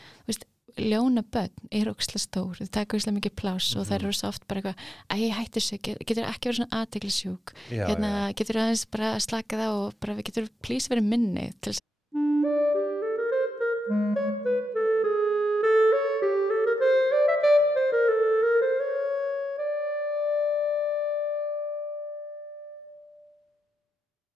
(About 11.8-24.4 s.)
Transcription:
12.14 12.46 D4 medium
12.44 12.74 D5 medium
12.74 13.04 G4 medium
13.02 13.16 A4 medium
13.17 13.31 A#4 medium
13.32 13.44 C5 medium
13.60 13.73 A#4 medium
13.89 14.16 G#3 medium
14.16 14.30 C#5 medium
14.46 14.59 B4 medium
14.75 15.04 A4 medium
15.04 15.62 G#4 medium
15.63 15.94 A4 loud
15.93 16.22 C#5 loud
16.22 16.52 G4 medium
16.50 16.66 A4 medium
16.66 16.73 A#4 medium
16.81 17.14 C5 loud
17.12 17.27 D5 medium
17.28 17.35 E5 medium
17.43 17.57 D5 loud
17.76 17.92 C5 medium
17.92 18.10 A#4 medium
18.09 18.44 A4 medium
18.43 18.61 A#4 medium
18.62 18.81 C5 medium
18.80 19.57 C#5 medium
19.58 22.87 D5 medium

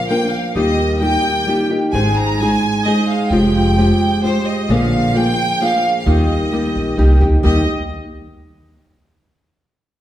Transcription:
0.07 0.55 F3 medium
0.07 0.56 A#3 medium
0.07 0.56 D4 medium
0.07 0.56 A#4 medium
0.07 0.30 G5 medium
0.30 0.54 F5 medium
0.54 1.15 D#2 medium
0.54 1.93 D#3 medium
0.54 1.00 G3 medium
0.54 1.00 A#3 medium
0.54 1.01 D#4 medium
0.54 1.01 G4 medium
0.54 0.97 D#5 medium
1.00 1.46 G3 medium
1.00 1.47 A#3 medium
1.00 1.47 D#4 medium
1.00 1.48 G4 medium
1.00 1.66 G5 loud
1.47 1.71 G3 medium
1.47 1.70 A#3 medium
1.47 1.69 D#4 medium
1.47 1.69 G4 medium
1.70 1.94 A#3 soft
1.70 1.93 D#4 medium
1.70 1.94 G4 medium
1.93 2.53 G#1 medium
1.93 2.40 G#2 medium
1.93 2.40 D#3 medium
1.93 2.40 G#3 medium
1.93 2.41 C4 medium
1.93 2.40 D#4 medium
1.93 2.42 G#4 medium
1.93 2.15 G#5 medium
2.18 2.40 A#5 loud
2.40 2.85 G#3 medium
2.40 2.86 C4 medium
2.40 2.85 D#4 medium
2.40 2.87 G#4 medium
2.40 2.86 G#5 loud
2.85 3.32 G#3 medium
2.85 3.31 C4 medium
2.85 3.32 D#4 medium
2.85 3.32 G#4 medium
2.85 3.09 D#5 loud
3.09 3.32 F5 medium
3.30 3.90 F1 loud
3.30 3.82 F3 medium
3.30 3.78 G#3 medium
3.30 3.77 C4 medium
3.30 3.79 F4 medium
3.30 3.78 G4 medium
3.30 4.23 G5 medium
3.78 4.23 G#3 medium
3.78 4.23 C4 medium
3.78 4.24 F4 medium
3.78 4.24 G4 medium
4.24 4.69 G#3 medium
4.24 4.69 C4 medium
4.24 4.70 F4 medium
4.24 4.70 G4 medium
4.24 4.45 C5 loud
4.46 4.69 D#5 medium
4.68 5.28 A#1 medium
4.68 5.15 A#2 medium
4.68 5.15 D3 medium
4.68 5.14 F3 medium
4.68 5.15 A#3 medium
4.68 5.15 D4 medium
4.68 5.15 G#4 medium
4.68 5.15 F5 medium
5.15 5.60 F3 medium
5.15 5.61 A#3 medium
5.15 5.60 D4 medium
5.15 5.61 G#4 medium
5.15 5.61 G5 loud
5.61 6.06 F3 medium
5.61 6.07 A#3 medium
5.61 6.07 D4 medium
5.61 6.07 G#4 medium
5.61 5.99 F5 loud
6.00 6.06 F5 medium
6.06 6.51 D#2 medium
6.06 7.43 D#3 medium
6.06 6.52 G3 medium
6.06 6.53 A#3 medium
6.06 6.53 D#4 medium
6.06 6.53 G4 medium
6.06 7.22 D#5 medium
6.52 6.97 G3 medium
6.52 6.98 A#3 medium
6.52 6.98 D#4 medium
6.52 6.99 G4 medium
6.76 6.96 A#1 medium
6.97 7.19 C2 medium
6.97 7.21 G3 medium
6.97 7.22 A#3 medium
6.97 7.21 D#4 medium
6.97 7.20 G4 medium
7.21 7.41 D2 medium
7.21 7.43 A#3 soft
7.21 7.43 D#4 medium
7.21 7.44 G4 medium
7.43 7.66 D#2 medium
7.43 7.62 D#3 medium
7.43 7.62 G3 medium
7.43 7.63 A#3 medium
7.43 7.63 D#4 loud
7.43 7.63 G4 medium
7.43 7.66 D#5 medium

